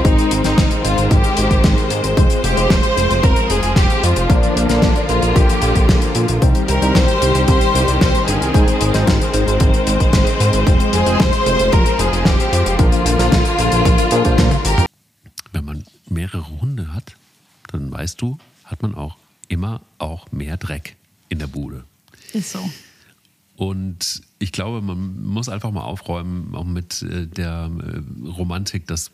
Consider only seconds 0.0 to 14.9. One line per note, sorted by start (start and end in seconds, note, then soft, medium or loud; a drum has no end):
0.00 2.13 C4 medium
0.05 0.15 G#1 loud
0.05 2.15 D#3 medium
0.05 4.26 G#3 medium
0.05 0.42 G#3 medium
0.05 0.42 C4 medium
0.05 0.42 D#4 loud
0.05 0.42 D#4 medium
0.05 4.26 C5 medium
0.05 0.42 C5 medium
0.05 kick loud
0.05 closed hi-hat medium
0.18 closed hi-hat medium
0.31 0.42 G#1 medium
0.31 closed hi-hat loud
0.44 0.55 G#1 medium
0.44 0.60 G#3 medium
0.44 0.60 C4 medium
0.44 0.60 D#4 medium
0.44 0.82 D#4 medium
0.44 0.60 C5 medium
0.44 snare soft
0.44 closed hi-hat medium
0.58 0.69 G#1 loud
0.58 kick loud
0.58 snare loud
0.58 closed hi-hat medium
0.71 closed hi-hat medium
0.84 0.95 G#1 medium
0.84 2.14 G#3 medium
0.84 2.14 C4 medium
0.84 2.14 D#4 medium
0.84 1.09 F4 medium
0.84 2.14 C5 medium
0.84 closed hi-hat medium
0.98 1.09 G#1 medium
0.98 closed hi-hat soft
1.11 1.22 G#1 loud
1.11 1.87 G4 medium
1.11 kick loud
1.11 closed hi-hat medium
1.24 closed hi-hat medium
1.37 1.48 G#1 medium
1.37 closed hi-hat loud
1.51 1.61 G#1 medium
1.51 kick medium
1.51 closed hi-hat soft
1.64 1.75 G#1 loud
1.64 kick loud
1.64 snare loud
1.64 closed hi-hat medium
1.78 closed hi-hat medium
1.90 2.01 G#2 medium
1.90 closed hi-hat loud
2.04 2.15 G#1 medium
2.04 closed hi-hat medium
2.17 2.28 F1 loud
2.17 6.38 F3 medium
2.17 2.54 G#3 medium
2.17 2.54 C4 medium
2.17 4.27 C4 medium
2.17 2.54 F4 medium
2.17 2.54 C5 medium
2.17 kick loud
2.17 closed hi-hat medium
2.30 closed hi-hat medium
2.44 2.54 F1 medium
2.44 2.69 G4 loud
2.44 closed hi-hat medium
2.57 2.68 F1 medium
2.57 2.73 G#3 medium
2.57 2.73 C4 medium
2.57 2.73 F4 medium
2.57 2.73 C5 loud
2.57 closed hi-hat soft
2.70 2.81 F1 loud
2.70 3.24 C5 loud
2.70 kick loud
2.70 snare loud
2.70 closed hi-hat medium
2.83 closed hi-hat medium
2.97 3.07 F1 medium
2.97 4.26 G#3 medium
2.97 4.26 C4 medium
2.97 4.26 F4 medium
2.97 4.27 C5 medium
2.97 closed hi-hat medium
3.10 3.21 F1 medium
3.10 closed hi-hat medium
3.23 3.34 F1 loud
3.23 3.50 A#4 loud
3.23 kick loud
3.23 closed hi-hat medium
3.36 closed hi-hat medium
3.50 3.61 F1 loud
3.50 3.77 G#4 loud
3.50 closed hi-hat loud
3.63 3.74 F1 medium
3.63 closed hi-hat medium
3.76 3.87 F1 loud
3.76 4.02 G4 loud
3.76 kick loud
3.76 snare loud
3.76 closed hi-hat medium
3.90 closed hi-hat medium
4.03 4.14 F2 medium
4.03 4.30 F4 medium
4.03 closed hi-hat loud
4.16 4.27 F1 medium
4.16 closed hi-hat medium
4.30 4.40 A#1 loud
4.30 6.40 D3 medium
4.30 4.66 F3 medium
4.30 4.66 A#3 medium
4.30 6.40 A#3 medium
4.30 4.66 D4 medium
4.30 4.69 D4 loud
4.30 6.40 F4 medium
4.30 4.66 A#4 medium
4.30 kick loud
4.30 closed hi-hat medium
4.43 closed hi-hat medium
4.56 4.67 A#1 medium
4.56 closed hi-hat loud
4.69 4.80 A#1 medium
4.69 4.85 F3 medium
4.69 4.85 A#3 medium
4.69 4.85 D4 medium
4.69 5.07 D4 loud
4.69 4.85 A#4 loud
4.69 snare soft
4.69 closed hi-hat medium
4.82 4.93 A#1 loud
4.82 kick loud
4.82 snare loud
4.82 closed hi-hat medium
4.96 closed hi-hat medium
5.09 5.20 A#1 medium
5.09 6.39 F3 medium
5.09 6.39 A#3 medium
5.09 6.39 D4 medium
5.09 5.34 F4 medium
5.09 6.39 A#4 medium
5.09 closed hi-hat medium
5.22 5.33 A#1 medium
5.22 closed hi-hat medium
5.36 5.46 A#1 loud
5.36 6.16 G4 medium
5.36 kick loud
5.36 closed hi-hat medium
5.49 closed hi-hat medium
5.62 5.73 A#1 medium
5.62 closed hi-hat medium
5.75 5.86 A#1 medium
5.75 kick medium
5.75 closed hi-hat medium
5.89 6.00 A#1 loud
5.89 kick loud
5.89 snare loud
5.89 closed hi-hat medium
6.02 closed hi-hat medium
6.15 6.26 A#2 medium
6.15 closed hi-hat medium
6.28 6.39 A#1 medium
6.28 closed hi-hat medium
6.42 6.53 C2 loud
6.42 10.63 D#3 medium
6.42 6.79 G3 medium
6.42 8.53 G3 medium
6.42 6.79 C4 medium
6.42 12.76 C4 medium
6.42 6.79 D#4 medium
6.42 8.53 G4 medium
6.42 6.79 C5 medium
6.42 kick loud
6.42 closed hi-hat medium
6.55 closed hi-hat medium
6.68 6.79 C2 medium
6.68 6.93 A#4 loud
6.68 closed hi-hat medium
6.82 6.93 C2 medium
6.82 6.97 G3 medium
6.82 6.97 C4 medium
6.82 6.97 D#4 medium
6.82 6.97 C5 loud
6.82 closed hi-hat soft
6.95 7.06 C2 loud
6.95 7.47 C5 loud
6.95 kick loud
6.95 snare loud
6.95 closed hi-hat medium
7.08 closed hi-hat medium
7.22 7.32 C2 medium
7.22 8.51 G3 medium
7.22 8.51 C4 medium
7.22 8.51 D#4 medium
7.22 8.51 C5 medium
7.22 closed hi-hat medium
7.35 7.46 C2 medium
7.35 closed hi-hat soft
7.48 7.59 C2 loud
7.48 7.97 C5 loud
7.48 kick loud
7.48 closed hi-hat medium
7.61 closed hi-hat medium
7.75 7.85 C2 loud
7.75 closed hi-hat loud
7.88 7.99 C2 medium
7.88 closed hi-hat medium
8.01 8.12 C2 medium
8.01 8.26 C5 loud
8.01 kick loud
8.01 snare loud
8.01 closed hi-hat medium
8.15 closed hi-hat medium
8.28 8.38 G1 medium
8.28 9.34 G#4 medium
8.28 closed hi-hat loud
8.41 8.52 C2 medium
8.41 closed hi-hat soft
8.54 8.65 G#1 loud
8.54 8.91 G#3 medium
8.54 12.75 G#3 medium
8.54 8.91 C4 medium
8.54 8.91 D#4 medium
8.54 8.91 C5 medium
8.54 12.75 C5 medium
8.54 kick loud
8.54 closed hi-hat medium
8.68 closed hi-hat soft
8.81 8.92 G#1 medium
8.81 closed hi-hat medium
8.94 9.05 G#1 medium
8.94 9.10 G#3 medium
8.94 9.10 C4 medium
8.94 9.10 D#4 medium
8.94 9.10 C5 loud
8.94 snare soft
8.94 closed hi-hat medium
9.07 9.18 G#1 loud
9.07 kick loud
9.07 snare loud
9.07 closed hi-hat medium
9.21 closed hi-hat medium
9.34 9.45 G#1 medium
9.34 10.64 G#3 medium
9.34 10.64 C4 medium
9.34 10.64 D#4 medium
9.34 10.64 C5 medium
9.34 closed hi-hat medium
9.47 9.58 G#1 medium
9.47 closed hi-hat medium
9.60 9.71 G#1 loud
9.60 kick loud
9.60 closed hi-hat medium
9.74 closed hi-hat medium
9.87 9.98 G#1 loud
9.87 closed hi-hat medium
10.00 10.11 G#1 medium
10.00 kick medium
10.00 closed hi-hat soft
10.13 10.24 G#1 medium
10.13 kick loud
10.13 snare loud
10.13 closed hi-hat medium
10.27 closed hi-hat medium
10.40 10.51 G#2 medium
10.40 closed hi-hat medium
10.53 10.64 G#1 medium
10.53 closed hi-hat medium
10.67 10.77 F1 loud
10.67 14.86 F3 medium
10.67 11.03 G#3 medium
10.67 11.03 C4 medium
10.67 11.03 F4 medium
10.67 11.03 C5 medium
10.67 kick loud
10.67 closed hi-hat medium
10.80 closed hi-hat medium
10.93 11.04 F1 medium
10.93 11.18 G#4 loud
10.93 closed hi-hat loud
11.06 11.17 F1 medium
11.06 11.22 G#3 medium
11.06 11.22 C4 medium
11.06 11.22 F4 medium
11.06 11.22 C5 loud
11.06 closed hi-hat medium
11.20 11.30 F1 loud
11.20 11.73 C5 loud
11.20 kick loud
11.20 snare loud
11.20 closed hi-hat medium
11.33 closed hi-hat medium
11.46 11.57 F1 medium
11.46 12.76 G#3 medium
11.46 12.76 C4 medium
11.46 12.76 F4 medium
11.46 12.76 C5 medium
11.46 closed hi-hat medium
11.59 11.70 F1 medium
11.59 closed hi-hat medium
11.72 11.84 F1 loud
11.72 11.99 A#4 loud
11.72 kick loud
11.72 closed hi-hat medium
11.86 closed hi-hat medium
11.99 12.10 F1 loud
11.99 12.26 G#4 medium
11.99 closed hi-hat medium
12.13 12.23 F1 medium
12.13 closed hi-hat soft
12.25 12.37 F1 loud
12.25 12.79 G4 loud
12.25 kick loud
12.25 snare loud
12.25 closed hi-hat medium
12.40 closed hi-hat medium
12.52 12.63 F2 medium
12.52 closed hi-hat loud
12.66 12.77 F1 medium
12.66 closed hi-hat medium
12.79 12.90 A#1 loud
12.79 14.86 D3 medium
12.79 13.16 F3 medium
12.79 13.16 A#3 medium
12.79 14.86 A#3 medium
12.79 13.16 D4 medium
12.79 14.65 F4 loud
12.79 14.86 F4 medium
12.79 13.16 A#4 medium
12.79 kick loud
12.79 closed hi-hat medium
12.92 closed hi-hat medium
13.06 13.16 A#1 medium
13.06 closed hi-hat loud
13.19 13.30 A#1 medium
13.19 13.35 F3 medium
13.19 13.35 A#3 medium
13.19 13.35 D4 medium
13.19 13.35 A#4 loud
13.19 snare soft
13.19 closed hi-hat medium
13.32 13.43 A#1 loud
13.32 kick loud
13.32 snare loud
13.32 closed hi-hat medium
13.45 closed hi-hat medium
13.59 13.69 A#1 medium
13.59 14.09 F3 medium
13.59 14.09 A#3 medium
13.59 14.09 D4 medium
13.59 14.09 A#4 medium
13.59 closed hi-hat medium
13.72 13.83 A#1 medium
13.72 closed hi-hat medium
13.85 13.96 A#1 loud
13.85 kick loud
13.85 closed hi-hat medium
13.98 closed hi-hat medium
14.11 14.23 A#2 loud
14.11 14.22 F3 loud
14.11 14.22 A#3 medium
14.11 14.22 D4 medium
14.11 14.22 G#4 loud
14.11 closed hi-hat loud
14.25 14.36 A#1 medium
14.25 14.50 F3 medium
14.25 14.50 A#3 medium
14.25 14.50 D4 medium
14.25 14.50 C5 loud
14.25 kick medium
14.25 closed hi-hat medium
14.38 14.49 A#2 loud
14.38 kick loud
14.38 snare loud
14.38 closed hi-hat medium
14.38 high tom medium
14.51 closed hi-hat medium
14.51 high tom medium
14.65 14.76 G#1 medium
14.65 14.86 G4 medium
14.65 14.86 A#4 loud
14.65 closed hi-hat loud
14.78 14.86 F2 medium
14.78 closed hi-hat medium
14.78 mid tom medium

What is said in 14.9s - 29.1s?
wenn man mehrere Hunde hat, dann weißt du, hat man auch immer auch mehr Dreck in der Bude. Ist so. Und ich glaube, man muss einfach mal aufräumen, auch mit äh, der äh, Romantik, dass